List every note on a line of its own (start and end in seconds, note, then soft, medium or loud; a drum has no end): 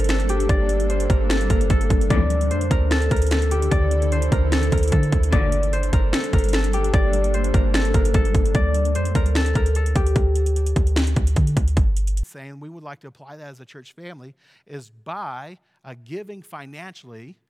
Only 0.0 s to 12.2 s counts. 0.00 0.47 G1 loud
0.00 2.07 G3 medium
0.00 2.07 A#3 medium
0.00 5.29 D4 medium
0.00 2.07 A4 medium
0.00 0.15 A#4 medium
0.00 0.89 C5 medium
0.00 0.49 D5 loud
0.04 closed hi-hat medium
0.09 1.16 A4 medium
0.09 finger snap medium
0.09 snare loud
0.09 closed hi-hat medium
0.20 closed hi-hat medium
0.29 2.65 G4 medium
0.29 closed hi-hat medium
0.40 closed hi-hat medium
0.49 1.07 G1 loud
0.49 2.10 D5 loud
0.49 kick loud
0.49 closed hi-hat medium
0.69 closed hi-hat medium
0.80 closed hi-hat medium
0.90 2.50 C5 medium
0.90 closed hi-hat medium
1.00 closed hi-hat medium
1.10 1.48 G1 loud
1.10 1.35 A#4 medium
1.10 kick loud
1.10 closed hi-hat medium
1.29 1.56 A4 loud
1.29 finger snap medium
1.29 snare loud
1.29 closed hi-hat medium
1.41 closed hi-hat medium
1.50 1.69 G1 loud
1.50 1.76 A#4 medium
1.50 kick medium
1.50 closed hi-hat medium
1.61 closed hi-hat medium
1.70 1.89 G1 loud
1.70 2.77 A4 medium
1.70 kick loud
1.70 closed hi-hat medium
1.81 closed hi-hat medium
1.90 2.10 G1 loud
1.90 kick loud
1.90 closed hi-hat medium
2.01 closed hi-hat medium
2.10 2.52 D2 loud
2.10 2.49 F2 loud
2.10 2.49 A2 loud
2.10 5.29 D3 medium
2.10 2.49 E3 loud
2.10 5.29 E4 medium
2.10 5.29 A4 medium
2.10 3.71 D5 loud
2.10 kick loud
2.10 closed hi-hat medium
2.30 closed hi-hat medium
2.41 closed hi-hat medium
2.51 2.70 F2 loud
2.51 4.12 C5 medium
2.51 closed hi-hat medium
2.61 closed hi-hat medium
2.71 3.09 D2 loud
2.71 2.98 A#4 loud
2.71 kick loud
2.71 closed hi-hat medium
2.91 3.17 A4 medium
2.91 finger snap medium
2.91 snare loud
2.91 closed hi-hat medium
3.02 closed hi-hat medium
3.11 3.69 D2 loud
3.11 3.38 A#4 medium
3.11 kick medium
3.11 closed hi-hat medium
3.16 closed hi-hat medium
3.22 closed hi-hat medium
3.27 closed hi-hat medium
3.31 4.38 A4 medium
3.31 finger snap medium
3.31 snare loud
3.31 closed hi-hat medium
3.42 closed hi-hat medium
3.51 5.87 G4 medium
3.51 closed hi-hat medium
3.62 closed hi-hat medium
3.71 4.29 D2 loud
3.71 5.32 D5 loud
3.71 kick loud
3.71 closed hi-hat medium
3.91 closed hi-hat medium
4.02 closed hi-hat medium
4.12 5.73 C5 loud
4.12 closed hi-hat medium
4.22 closed hi-hat medium
4.32 4.71 D2 loud
4.32 4.58 A#4 medium
4.32 kick loud
4.32 closed hi-hat medium
4.52 4.78 A4 loud
4.52 finger snap medium
4.52 snare loud
4.52 closed hi-hat medium
4.63 closed hi-hat medium
4.72 4.92 D2 loud
4.72 4.98 A#4 medium
4.72 kick medium
4.72 closed hi-hat medium
4.78 closed hi-hat medium
4.83 closed hi-hat medium
4.88 closed hi-hat medium
4.92 5.12 D3 loud
4.92 5.99 A4 medium
4.92 kick loud
4.92 closed hi-hat medium
5.03 closed hi-hat medium
5.12 5.32 D2 loud
5.12 kick loud
5.12 closed hi-hat medium
5.23 closed hi-hat medium
5.32 5.91 G1 loud
5.32 5.71 D2 loud
5.32 5.71 A#2 loud
5.32 5.71 D3 loud
5.32 8.51 G3 medium
5.32 8.51 A#3 loud
5.32 8.51 D4 medium
5.32 8.51 A4 medium
5.32 6.93 D5 loud
5.32 kick loud
5.32 closed hi-hat medium
5.52 closed hi-hat medium
5.63 closed hi-hat medium
5.73 7.34 C5 medium
5.73 closed hi-hat medium
5.83 closed hi-hat medium
5.93 6.12 G1 loud
5.93 6.19 A#4 medium
5.93 kick loud
5.93 closed hi-hat medium
6.13 6.39 A4 medium
6.13 finger snap medium
6.13 snare loud
6.13 closed hi-hat medium
6.24 closed hi-hat medium
6.33 6.91 G1 loud
6.33 6.60 A#4 medium
6.33 kick medium
6.33 closed hi-hat medium
6.38 closed hi-hat medium
6.44 closed hi-hat medium
6.49 closed hi-hat medium
6.53 7.60 A4 medium
6.53 finger snap medium
6.53 snare loud
6.53 closed hi-hat medium
6.64 closed hi-hat medium
6.73 9.09 G4 medium
6.73 closed hi-hat medium
6.84 closed hi-hat medium
6.94 7.52 G1 loud
6.94 8.54 D5 loud
6.94 kick loud
6.94 closed hi-hat medium
7.13 closed hi-hat medium
7.24 closed hi-hat medium
7.34 8.95 C5 medium
7.34 closed hi-hat medium
7.44 closed hi-hat medium
7.54 7.93 G1 loud
7.54 7.80 A#4 medium
7.54 kick loud
7.54 closed hi-hat medium
7.74 8.00 A4 loud
7.74 finger snap medium
7.74 snare loud
7.74 closed hi-hat medium
7.85 closed hi-hat medium
7.94 8.14 G1 loud
7.94 8.21 A#4 medium
7.94 kick medium
7.94 closed hi-hat medium
8.05 closed hi-hat medium
8.14 8.34 G1 loud
8.14 9.21 A4 medium
8.14 kick loud
8.14 closed hi-hat medium
8.25 closed hi-hat medium
8.35 8.54 G1 loud
8.35 kick loud
8.35 closed hi-hat medium
8.46 closed hi-hat medium
8.55 8.96 D2 loud
8.55 10.39 D5 medium
8.55 kick loud
8.55 closed hi-hat medium
8.74 closed hi-hat medium
8.85 closed hi-hat medium
8.95 9.14 F2 loud
8.95 10.93 C5 medium
8.95 closed hi-hat medium
9.05 closed hi-hat medium
9.15 9.54 D2 loud
9.15 9.42 A#4 loud
9.15 kick medium
9.15 closed hi-hat medium
9.26 closed hi-hat soft
9.35 9.62 A4 medium
9.35 finger snap medium
9.35 snare loud
9.35 closed hi-hat medium
9.46 closed hi-hat medium
9.55 9.94 D2 loud
9.55 9.82 A#4 medium
9.55 kick medium
9.55 closed hi-hat medium
9.66 closed hi-hat medium
9.75 11.96 A4 medium
9.75 closed hi-hat medium
9.86 closed hi-hat medium
9.95 10.15 D2 loud
9.95 12.23 G4 medium
9.95 kick loud
9.95 closed hi-hat medium
10.07 closed hi-hat medium
10.16 10.74 D2 loud
10.16 kick loud
10.16 closed hi-hat medium
10.36 closed hi-hat medium
10.46 closed hi-hat medium
10.56 closed hi-hat medium
10.66 closed hi-hat medium
10.76 11.15 D2 loud
10.76 kick medium
10.76 closed hi-hat medium
10.87 closed hi-hat soft
10.96 finger snap medium
10.96 snare loud
10.96 closed hi-hat medium
11.07 closed hi-hat medium
11.16 11.36 D2 loud
11.16 kick medium
11.16 closed hi-hat medium
11.27 closed hi-hat medium
11.36 11.56 D3 loud
11.36 kick loud
11.36 closed hi-hat medium
11.47 closed hi-hat medium
11.57 11.76 D2 loud
11.57 kick medium
11.57 closed hi-hat medium
11.68 closed hi-hat medium
11.77 12.23 G1 loud
11.77 kick loud
11.77 closed hi-hat medium
11.97 closed hi-hat medium
12.07 closed hi-hat medium
12.17 closed hi-hat medium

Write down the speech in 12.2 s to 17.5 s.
saying we would like to apply that as a church family is by uh, giving financially,